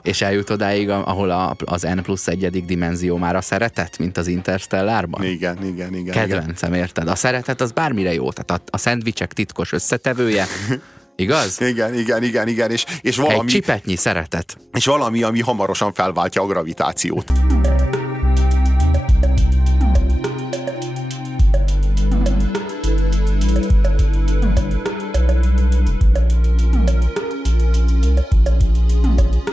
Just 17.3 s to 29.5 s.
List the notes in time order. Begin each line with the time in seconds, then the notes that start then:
Already playing: C2 C3 C4 D#4 G4 G5
17.36 closed hi-hat
17.50 closed hi-hat, mid tom
17.64 closed hi-hat, high bongo
17.68 high bongo
17.72 high bongo
17.75 closed hi-hat, high bongo
17.79 high bongo
17.83 high bongo
17.86 high bongo
17.90 cross-stick, closed hi-hat, high bongo
18.22 C2
18.37 closed hi-hat
18.51 closed hi-hat, shaker
18.66 closed hi-hat, shaker
18.80 D#2, closed hi-hat
18.94 closed hi-hat, high bongo
19.09 C2 F4, kick, closed hi-hat
19.23 closed hi-hat, high bongo, shaker
19.37 kick, closed hi-hat
19.52 closed hi-hat
19.66 closed hi-hat
19.81 closed hi-hat, mid tom
19.95 kick, closed hi-hat, high bongo, shaker
20.10 closed hi-hat
20.24 cross-stick, closed hi-hat
20.39 closed hi-hat
20.53 closed hi-hat, high bongo
20.67 closed hi-hat, high bongo
20.82 closed hi-hat
20.96 closed hi-hat
21.11 closed hi-hat
21.25 closed hi-hat
21.39 G1 G3 D4 E4 A4 B4, kick, closed hi-hat
21.54 closed hi-hat, high bongo
21.68 closed hi-hat
21.83 closed hi-hat
21.97 closed hi-hat
22.12 closed hi-hat, mid tom
22.21 mid tom
22.26 closed hi-hat, high bongo
22.31 mid tom
22.40 closed hi-hat
22.55 cross-stick, closed hi-hat
22.69 closed hi-hat
22.84 G1, closed hi-hat
22.98 closed hi-hat
23.13 closed hi-hat, shaker
23.27 closed hi-hat, shaker
23.41 A1, closed hi-hat
23.49 closed hi-hat
23.56 closed hi-hat, high bongo
23.63 closed hi-hat
23.70 G1, kick, closed hi-hat
23.85 closed hi-hat, high bongo, shaker
23.99 kick, closed hi-hat
24.13 closed hi-hat
24.28 closed hi-hat
24.42 closed hi-hat, mid tom
24.57 kick, closed hi-hat, high bongo, shaker
24.71 closed hi-hat
24.86 cross-stick, closed hi-hat
25.00 closed hi-hat
25.14 B1, closed hi-hat, high bongo
25.29 closed hi-hat, high bongo
25.43 closed hi-hat
25.58 closed hi-hat
25.72 closed hi-hat
25.87 E1, closed hi-hat, shaker
26.01 A#1 C#4 F4 A#4, kick, closed hi-hat
26.15 closed hi-hat, high bongo
26.30 closed hi-hat
26.44 closed hi-hat
26.59 closed hi-hat
26.73 closed hi-hat, mid tom
26.88 closed hi-hat, high bongo
27.02 closed hi-hat
27.16 cross-stick, closed hi-hat
27.31 closed hi-hat
27.45 A#1, closed hi-hat
27.60 closed hi-hat
27.74 closed hi-hat, shaker
27.88 closed hi-hat, shaker
28.03 C2, closed hi-hat
28.17 closed hi-hat, high bongo
28.32 A#1 G#4, kick, closed hi-hat
28.46 closed hi-hat, high bongo, shaker
28.61 kick, closed hi-hat
28.75 closed hi-hat
28.89 closed hi-hat
29.04 closed hi-hat, mid tom
29.18 kick, closed hi-hat, high bongo, shaker
29.33 closed hi-hat
29.47 cross-stick, closed hi-hat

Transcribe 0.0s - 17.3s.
És eljut odáig, ahol a, az N plusz egyedik dimenzió már a szeretet, mint az Interstellárban? Igen, igen, igen. Kedvencem, érted? A szeretet az bármire jó, tehát a, a szendvicsek titkos összetevője, Igaz? Igen, igen, igen, igen. És, és valami, Egy csipetnyi szeretet. És valami, ami hamarosan felváltja a gravitációt.